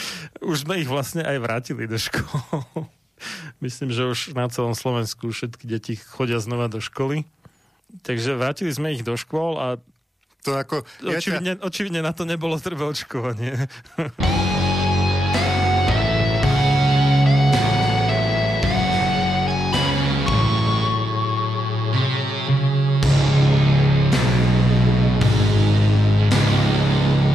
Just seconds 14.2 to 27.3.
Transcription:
<<
  \new Staff \with { instrumentName = "Lead electric guitar" } { \time 4/4 \key fis \dorian \tempo 4 = 55 gis''4 fis''8 e''8 fis''8. fis''8. e''8 | fis''8. gis''16 b''8 cis'''2 r8 | r1 | }
  \new Staff \with { instrumentName = "Tonewheel organ" } { \time 4/4 \key fis \dorian <fis gis' cis''>1~ | <fis gis' cis''>1 | <cis gis dis'>1 | }
  \new Staff \with { instrumentName = "Distorted electric guitar" } { \clef bass \time 4/4 \key fis \dorian fis,4. a,8 cis4 a,4 | fis,4 cis8 a,4. bis,8 cis8 | cis,4 b,4 gis,4 cis,4 | }
  \new Staff \with { instrumentName = "Distorted electric guitar" } { \clef bass \time 4/4 \key fis \dorian fis,4. a,8 cis4 a,4 | fis,4 cis8 a,4. bis,8 cis8 | cis,4 b,4 gis,4 cis,4 | }
  \new Staff \with { instrumentName = "Picked electric bass" } { \clef bass \time 4/4 \key fis \dorian fis,,4. a,,8 cis,4 a,,4 | fis,,4 cis,8 a,,8 r2 | cis,,4 b,,4 gis,,4 cis,,4 | }
  \new DrumStaff \with { instrumentName = "Drums" } \drummode { \time 4/4 <hho bd>4 <hho sn>8 bd8 <hho bd>4 <hho sn>16 sn8. | <hho bd>16 sn8. <hho sn>8 bd8 r4 r4 | <cymc bd>4 <hho sn>4 <hho bd>4 <hho sn>4 | }
>>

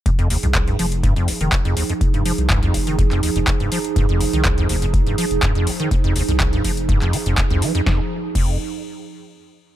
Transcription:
<<
  \new Staff \with { instrumentName = "Ambient pad" } { \time 4/4 \key f \minor \tempo 4 = 123 <f ees' aes'>1~ | <f ees' aes'>1~ | <f ees' aes'>1~ | <f ees' aes'>1 |
<f ees' aes'>8 r2. r8 | }
  \new Staff \with { instrumentName = "Acid bass" } { \clef bass \time 4/4 \key f \minor f,16 f,16 ees,16 f,16 r16 g,16 f16 r16 g,16 f,16 f,,16 ees16 f,16 f,16 ees,16 f,16 | r16 g,16 f16 r16 g,16 f,16 f,,16 ees16 f,16 f,16 ees,16 f,16 r16 g,16 f16 r16 | g,16 f,16 f,,16 ees16 f,16 f,16 ees,16 f,16 r16 g,16 f16 r16 g,16 f,16 f,,16 ees16 | f,16 f,16 ees,16 f,16 r16 g,16 f16 r16 g,16 f,16 aes16 f,16 f,16 f,16 f16 f,16 |
f,16 r8. f,8 r2 r8 | }
  \new Staff \with { instrumentName = "Sub bass" } { \clef bass \time 4/4 \key f \minor f,,8. c,8. f,,8. f,,16 r16 f,,16 r16 f,,16 r8 | f,,8. c,8. f,,8. f,,16 r16 f,,16 r16 f,,16 r8 | f,,8. c,8. f,,8. f,,16 r16 f,,16 r16 f,,16 r8 | f,,8. c,8. f,,8. f,,16 r16 f,,16 r16 c,16 r8 |
f,,16 r8. f,,8 r2 r8 | }
  \new DrumStaff \with { instrumentName = "Drums" } \drummode { \time 4/4 <hh bd>16 hh16 hho16 hh16 <hc hh bd>16 hh16 hho16 hh16 <hh bd>16 hh16 hho16 hh16 <hc hh bd>16 hh16 hho16 hh16 | <hh bd>16 hh16 hho16 hh16 <hc hh bd>16 hh16 <hho bd>16 hh16 <hh bd>16 <hc hh>16 hho16 hh16 <hc hh bd>16 hh16 hho16 hh16 | <hh bd>16 hh16 hho16 hh16 <hc hh bd>16 hh16 hho16 hh16 <hh bd>16 hh16 hho16 hh16 <hc hh bd>16 hh16 hho16 hh16 | <hh bd>16 hh16 hho16 hh16 <hc hh bd>16 hh16 <hho bd>16 hh16 <hh bd>16 <hc hh>16 hho16 hh16 <hc hh bd>16 hh16 hho16 hh16 |
<bd sn>4 <cymc bd>4 r4 r4 | }
>>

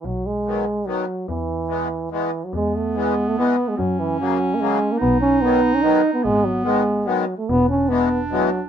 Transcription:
<<
  \new Staff \with { instrumentName = "Clarinet" } { \time 3/4 \key e \major \tempo 4 = 146 r2. | r2. | b2. | cis'2. |
dis'2. | b2~ b8 r8 | d'2. | }
  \new Staff \with { instrumentName = "Accordion" } { \clef bass \time 3/4 \key e \major r4 <dis fis b>8 r8 <dis fis b>8 r8 | r4 <e gis b>8 r8 <e gis b>8 r8 | r4 <e gis b>8 r8 <e gis b>8 r8 | r4 <cis fis ais>8 r8 <cis fis ais>8 r8 |
r4 <dis fis b>8 r8 <dis fis b>8 r8 | r4 <dis gis b>8 r8 <dis gis b>8 r8 | r4 <e gis b>8 r8 <e gis b>8 r8 | }
  \new Staff \with { instrumentName = "Euphonium" } { \clef bass \time 3/4 \key e \major fis8 gis4. fis4 | e2 e8. fis16 | gis8 a8 gis8. a16 b8. gis16 | fis8 e8 \tuplet 3/2 { fis4~ fis16 ais16 } gis8. ais16 |
b8 cis'8 b8. cis'16 dis'8. b16 | gis8 fis8 gis4 fis8. a16 | b8 cis'8 b8. r16 fis8. r16 | }
  \new Staff \with { instrumentName = "Double bass" } { \clef bass \time 3/4 \key e \major b,,2. | e,2. | e,2. | fis,2. |
b,,2. | gis,,2. | e,,2. | }
>>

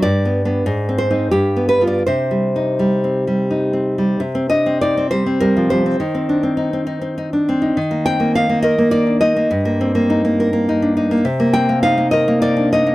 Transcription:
\new Staff \with { instrumentName = "Nylon-string guitar" } { \time 3/4 \key c \minor \tempo 4 = 102 << { d''4. c''8 g'8 b'16 d''16 | c''2~ c''8 r8 | r8 ees''8 d''8 c''8 bes'8 c''8~ | c''2. |
r8 g''8 f''8 ees''8 d''8 ees''8~ | ees''2. | \key c \dorian r8 g''8 f''8 ees''8 d''8 ees''8 | } \\ { \tuplet 3/2 { g,8 b8 <b d'>8 aes,8 c'8 <c' ees'>8 g,8 b8 <b f'>8 } | \tuplet 3/2 { c8 g8 ees'8 g8 c'8 g8 ees'8 c'8 g8 } | c16 c'16 d'16 c'16 ees'16 c'16 g16 c'16 g16 f16 g16 c'16 | ees16 c'16 d'16 c'16 ees'16 c'16 ees'16 c'16 ees'16 d'16 c'16 ees'16 |
ees16 bes16 c'16 bes16 ees'16 bes16 bes'16 bes16 ees'16 d'16 ees'16 bes16 | g,16 bes16 c'16 bes16 ees'16 bes16 bes'16 bes16 ees'16 d'16 ees'16 bes16 | c16 bes16 c'16 bes16 ees'16 bes16 bes'16 bes16 ees'16 d'16 ees'16 bes16 | } >> }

